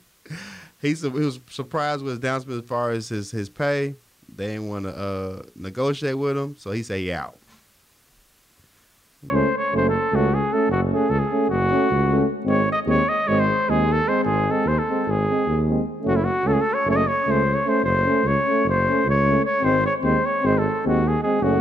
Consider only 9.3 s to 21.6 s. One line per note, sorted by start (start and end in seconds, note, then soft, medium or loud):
9.31 9.43 C#2 medium
9.31 9.48 A3 medium
9.31 9.48 C#4 medium
9.35 9.56 C5 medium
9.57 9.73 C#5 medium
9.72 9.95 F#1 medium
9.72 9.89 A3 medium
9.72 9.89 C#4 medium
9.77 9.85 C5 medium
9.89 10.17 A4 medium
10.12 10.43 C#2 medium
10.12 10.28 A3 medium
10.12 10.28 C#4 medium
10.12 10.36 F#4 medium
10.35 10.55 G#4 medium
10.51 10.68 A3 medium
10.51 10.67 C#4 medium
10.51 10.70 A4 medium
10.68 10.91 F#1 medium
10.68 10.81 F#4 medium
10.91 11.08 A3 medium
10.91 11.08 C#4 medium
10.91 11.11 G#4 medium
11.09 11.22 C#2 medium
11.09 11.21 A4 medium
11.19 11.49 G#4 medium
11.31 11.48 A3 medium
11.31 11.48 C#4 medium
11.49 11.72 F#1 medium
11.49 12.25 F#4 medium
11.71 11.88 A3 medium
11.71 11.87 C#4 medium
11.91 12.22 C#2 medium
12.11 12.26 A3 medium
12.11 12.26 C#4 medium
12.45 12.68 G#1 medium
12.45 12.63 G#3 medium
12.45 12.61 C4 medium
12.49 12.69 C#5 medium
12.72 12.80 D#5 medium
12.86 12.99 D#2 medium
12.86 13.03 G#3 medium
12.86 13.03 C4 medium
12.86 13.10 C#5 loud
13.09 13.29 D#5 medium
13.28 13.50 G#1 medium
13.28 13.44 G#3 medium
13.28 13.47 C4 medium
13.28 13.41 C#5 loud
13.40 13.71 C5 medium
13.68 13.99 D#2 medium
13.68 13.84 G#3 medium
13.68 13.84 C4 medium
13.68 13.94 G#4 medium
13.92 14.10 A4 medium
14.06 14.23 G#3 medium
14.06 14.24 C4 medium
14.06 14.24 C5 medium
14.24 14.47 G#1 medium
14.24 14.53 G#4 medium
14.48 14.64 G#3 medium
14.48 14.66 C4 medium
14.48 14.70 A4 medium
14.64 14.77 D#2 medium
14.64 14.80 C5 medium
14.79 15.12 A4 medium
14.89 15.05 G#3 soft
14.89 15.06 C4 soft
15.06 15.29 G#1 medium
15.11 15.62 G#4 medium
15.29 15.45 G#3 soft
15.29 15.45 C4 soft
15.47 15.78 D#2 medium
15.68 15.83 G#3 soft
15.68 15.82 C4 soft
16.02 16.27 F#1 medium
16.02 16.19 A3 medium
16.02 16.19 C#4 medium
16.08 16.17 F#4 medium
16.16 16.26 E4 medium
16.25 16.49 F#4 medium
16.44 16.57 C#2 medium
16.44 16.61 A3 medium
16.44 16.61 C#4 medium
16.44 16.55 A4 medium
16.54 16.62 G#4 medium
16.61 16.75 A4 medium
16.74 16.89 C#5 medium
16.85 17.07 F#1 medium
16.85 17.03 A3 medium
16.85 17.03 C#4 medium
16.91 16.98 C#5 medium
16.96 17.09 D#5 medium
17.07 17.32 C#5 medium
17.26 17.58 C#2 medium
17.26 17.42 A3 medium
17.26 17.41 C#4 medium
17.31 17.56 C5 medium
17.55 17.70 C#5 medium
17.65 17.82 A3 medium
17.65 17.81 C#4 medium
17.65 17.84 C5 medium
17.83 18.06 F#1 medium
17.83 18.29 C5 medium
18.05 18.23 A3 medium
18.05 18.21 C#4 medium
18.24 18.36 C#2 medium
18.24 18.67 C#5 medium
18.47 18.65 A3 medium
18.47 18.63 C#4 medium
18.64 18.87 F#1 medium
18.70 19.06 C5 medium
18.87 19.04 A3 medium
18.87 19.03 C#4 medium
19.06 19.37 C#2 medium
19.06 19.44 C#5 medium
19.26 19.42 A3 medium
19.26 19.40 C#4 medium
19.45 19.66 C#5 medium
19.61 19.85 G#1 medium
19.61 19.80 G#3 medium
19.61 19.77 C4 medium
19.61 19.85 C5 medium
19.86 19.94 C#5 medium
20.01 20.15 D#2 medium
20.01 20.21 G#3 medium
20.01 20.18 C4 medium
20.01 20.27 C5 medium
20.26 20.47 C#5 medium
20.42 20.66 G#1 medium
20.42 20.62 G#3 medium
20.42 20.59 C4 medium
20.42 20.60 C5 medium
20.58 20.86 A4 medium
20.84 21.16 D#2 medium
20.84 21.00 G#3 medium
20.84 21.00 C4 medium
20.84 21.09 F#4 medium
21.08 21.22 G#4 medium
21.22 21.38 G#3 medium
21.22 21.40 C4 medium
21.22 21.44 G#4 medium
21.41 21.61 F#1 medium
21.41 21.58 A3 medium
21.41 21.58 C#4 medium
21.41 21.61 F#4 medium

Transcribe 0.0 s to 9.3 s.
He, he was surprised with his announcement as far as his, his pay. They didn't want to uh, negotiate with him, so he said he out. Let